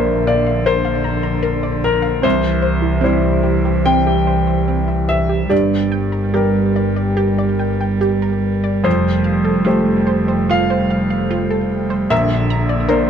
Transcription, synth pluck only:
0.27 F5
0.47 F5
0.66 A#4
0.85 F5
1.04 A#5
1.23 A#5
1.43 A#4
1.63 D5
2.02 F5
2.22 C4
2.62 C5
2.82 E4
3.01 C4
3.43 G4
3.65 G4
3.86 C4
4.07 G4
4.27 C5
4.47 C5
4.68 C4
4.88 E4
5.29 G4
5.50 G4
5.92 G5
6.12 A#4
6.34 G4
6.76 D5
6.96 D5
7.17 G4
7.38 D5
7.59 G5
7.81 G5
8.01 G4
8.22 A#4
8.64 D5
8.84 F4
9.24 F5
9.44 A4
9.65 F4
10.07 C5
10.28 C5
10.49 F4
10.70 C5
10.90 F5
11.10 F5
11.31 F4
11.51 A4
11.90 C5
12.11 A#4
12.50 A#5
12.69 D5
12.88 A#4

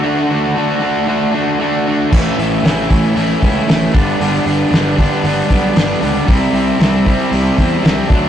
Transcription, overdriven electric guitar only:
0.03 D3 A3 D4 F#4
0.30 A3 D4 F#4
0.56 D3 A3 D4 F#4
0.80 D3 A3 D4 F#4
1.08 D3 A3 D4 F#4
1.32 A3 D4 F#4
1.59 D3 A3 D4 F#4
1.86 A3 D4 F#4
2.11 A2 E3 A3 C#4 E4
2.38 A3 C#4 E4
2.63 E3 A3 C#4 E4
2.89 A2 E3 A3 C#4 E4
3.15 E3 A3 C#4 E4
3.41 A3 C#4 E4
3.67 A2 E3 A3 C#4 E4
3.94 G2 D3 G3 B3 D4
4.20 G2 D3 G3 B3 D4
4.46 G3 B3 D4
4.71 D3 G3 B3 D4
4.97 G2 D3 G3 B3 D4
5.24 D3 G3 B3 D4
5.49 G3 B3 D4
5.74 G2 D3 G3 B3 D4
6.01 G3 B3 D4
6.27 C3 G3 C4 E4
6.53 G3 C4 E4
6.79 C3 G3 C4 E4
7.06 C3 G3 C4 E4
7.32 C3 G3 C4 E4
7.57 G3 C4 E4
7.83 C3 G3 C4 E4
8.09 D3 F#3 A3 D4

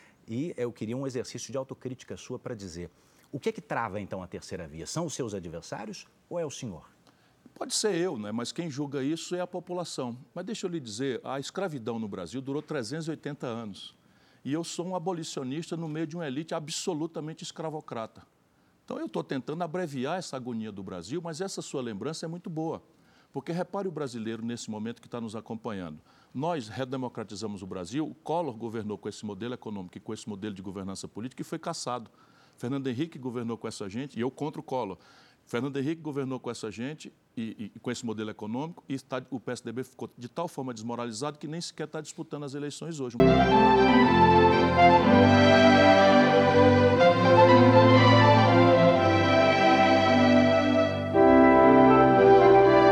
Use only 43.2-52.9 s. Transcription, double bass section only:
Already playing: C2
43.53 C2
44.04 F1
44.53 F1
45.03 G1
45.52 G1
46.01 G1
46.50 G1
46.99 A1
49.01 G1
51.14 C2
52.15 B1

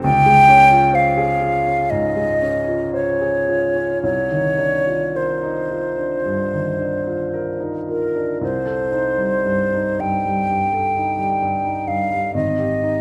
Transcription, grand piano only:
0.04 C#2
0.26 G#3
0.48 C#4
0.71 F4
0.93 C5
1.17 G#4
1.42 F4
1.67 C#4
1.91 G#2
2.16 G#3
2.42 C#4
2.68 F4
2.94 C5
3.21 G#4
3.49 F4
3.76 C#4
4.03 C2
4.31 D#3
4.59 D4
4.87 F4
5.15 A#4
5.43 D#4
5.71 F4
5.98 D4
6.26 G2
6.54 D#3
6.80 D4
7.07 F4
7.34 A#4
7.60 D#4
7.88 F4
8.16 D4
8.41 C2
8.65 A4
8.91 D#4
9.18 G3
9.45 G2
9.73 D#4
9.99 G2
10.26 G3
10.50 G2
10.73 A4
10.96 D#4
11.19 G3
11.42 G2
11.65 D#4
11.88 G2
12.11 G3
12.34 G#1
12.59 G4
12.83 D#4

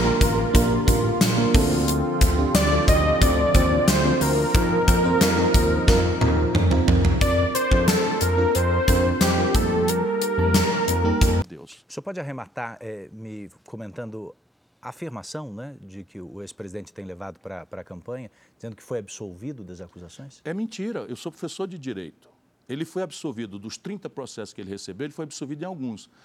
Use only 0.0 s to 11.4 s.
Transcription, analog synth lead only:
Already playing: A#4
2.55 D5
2.88 D#5
3.22 D5
3.89 C5
4.22 A#4
7.21 D5
7.55 C5
7.88 A4
8.21 A#4
8.55 C5
9.22 G4
9.56 A4
9.89 A#4

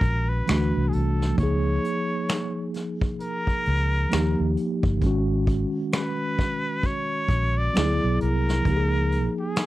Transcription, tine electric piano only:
Already playing: D#3 G#3 C#4 F#4
0.46 E3 A3 D4
0.50 F#4
1.35 F3 A#3
1.40 D#4 G#4
4.09 F3 A#3 D#4
4.13 G4
4.98 D#3 G#3
5.04 C#4 F#4
7.74 F#3 B3 E4 G#4
8.62 F3 A#3
8.68 D#4 G4
8.77 G#4

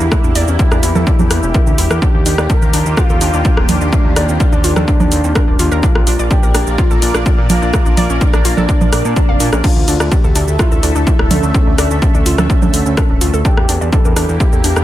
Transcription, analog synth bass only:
0.00 E2
0.24 E2
0.35 E2
0.48 E2
0.72 E2
0.83 E2
0.95 E2
1.19 E2
1.31 E2
1.43 E1
1.67 D2
1.78 E1
1.91 E2
2.14 D#2
2.26 D#2
2.38 D#2
2.62 D#2
2.74 D#2
2.86 D#2
3.10 D#2
3.21 D#2
3.33 D#2
3.57 D#1
3.69 D#2
3.81 D#2
4.05 D#2
4.16 D#2
4.29 D#2
4.52 D#2
4.64 D#2
4.76 D#2
5.00 D#2
5.12 D#2
5.24 D#2
5.48 D#1
5.59 D#2
5.72 D#2
5.95 A#1
6.07 A#1
6.19 A#1
6.43 A#1
6.55 A#1
6.67 A#1
6.91 A#1
7.02 A#1
7.14 A#1
7.38 A#2
7.50 A#1
7.62 A#1
7.86 A#1
7.97 A#1
8.10 A#1
8.34 A#1
8.45 A#1
8.57 A#1
8.81 A#1
8.93 A#1
9.05 A#2
9.29 F1
9.40 A#2
9.52 A#1
9.76 D2
9.88 D2
10.00 D2
10.24 D2
10.35 D2
10.48 D2
10.72 D2
10.83 D2
10.95 D2
11.19 D1
11.31 D2
11.43 D2
11.67 D2
11.78 D2
11.91 D2
12.14 D2
12.26 D2
12.38 D2
12.62 D2
12.73 D2
12.86 D2
13.10 D1
13.21 D2
13.34 D2
13.57 E2
13.69 E2
13.81 E2
14.05 E2
14.16 E2
14.29 E2
14.53 E2
14.64 E2
14.76 E2

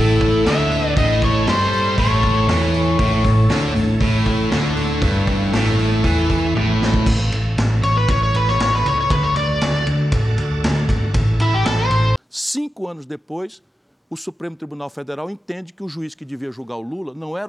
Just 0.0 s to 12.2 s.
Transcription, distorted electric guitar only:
Already playing: A2
0.46 D3
0.96 A2
1.46 G3
1.98 A2
2.48 E3
2.99 A2
3.25 A2
3.50 D3
3.75 A2
4.01 A2
4.51 D3
5.02 G2
5.53 A2
6.05 E3
6.55 A2

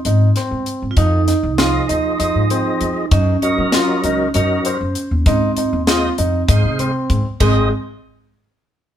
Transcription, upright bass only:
0.05 G#2
0.51 G#2
0.82 G#2
0.97 F2
1.43 C2
1.90 D#2
2.20 F2
2.35 G#2
2.81 F2
3.11 F#2
3.58 F#3
4.04 C#2
4.35 F#2
4.81 F#2
5.11 D#2
5.26 G#2
5.73 D#2
6.19 F2
6.48 G#2
6.65 C3
7.10 G#2
7.41 G#1

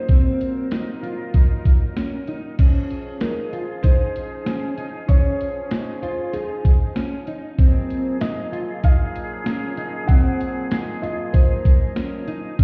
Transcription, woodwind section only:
Already playing: A#2 F#3 A#3 F4
0.10 A#4
2.58 F3 C#4 G#4
7.58 A#2 F3 F#3 A#3 G#4
10.09 A#4
12.59 F3 C#4 G#4

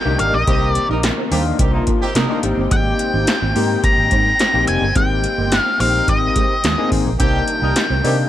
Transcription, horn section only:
0.47 D#3 C4 G4
0.89 G3 D#4 A#4
1.31 D#3 C4 G4
1.59 D#3 C4 G4
1.73 C3 A#3 D#4
2.01 D#3 C4 G4
2.15 G3 D#4 A#4
7.19 D#3 C4 G4
7.62 G3 D#4 A#4
8.04 D#3 C4 G4

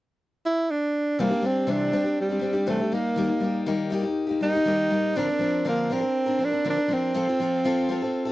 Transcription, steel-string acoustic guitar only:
1.19 C3 E3 G3 C4 D4 G4
1.29 G3 C4 D4 G4
1.41 G3 C4 D4 G4
1.67 C3 E3 G3 C4 D4 G4
1.92 G3 C4 D4 G4
2.04 G3 C4 D4 G4
2.29 G3 C4 D4 G4
2.39 G3 C4 D4 G4
2.53 G3 C4 D4 G4
2.66 C3 E3 G3 C4 D4 G4
2.81 G3 C4 D4 G4
2.92 G3 A#3 D#4 G4
3.16 D#3 G3 A#3 D#4 G4
3.27 A#3 D#4 G4
3.40 G3 A#3 D#4 G4
3.66 D#3 G3 A#3 D#4 G4
3.90 G3 A#3 D#4 G4
4.03 A#3 D#4 G4
4.27 A#3 D#4 G4
4.41 G3 A#3 D#4 G4
4.53 A#3 D#4 G4
4.65 D#3 G3 A#3 D#4 G4
4.90 G3 A#3 D#4 G4
5.16 D3 F3 C4 D4 A#4
5.27 C4 D4 A#4
5.39 F3 C4 D4 A#4
5.65 D3 F3 C4 D4 A#4
5.90 F3 C4 D4 A#4
6.01 C4 D4 A#4
6.26 C4 D4 A#4
6.39 F3 C4 D4 A#4
6.50 C4 D4 A#4
6.64 D3 F3 C4 D4 A#4
6.77 C4 D4 A#4
6.88 F3 C4 D4 A#4
7.14 F3 C4 F4 A4
7.27 C4 F4 A4
7.40 F3 C4 F4 A4
7.64 F3 C4 F4 A4
7.89 F3 C4 F4 A4
8.02 C4 F4 A4
8.25 F4 A4

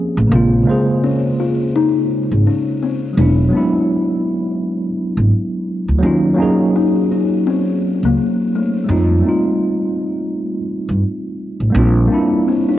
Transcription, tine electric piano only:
Already playing: F3 A#3 C4 C#4 G#4
0.28 C#3 G#3 A#3
0.34 C4 F4
0.63 C#3 G#3 A#3
0.69 G#4 C5
3.13 F#3 G#3
3.17 B3 D4
3.21 E4
3.49 F#3 G#3 B3
3.55 D4 E4
5.99 F#3 A#3
6.03 C#4 D#4 F4
6.34 F#3 A#3 C#4
6.40 D#4 G#4
8.84 G3 A3
8.89 C4 D#4 F4
9.21 G3 A3 C4
9.26 D#4 F4
11.70 G3 A#3
11.75 C4 D4 F4
12.06 G3 A#3
12.10 C4 D4 E4

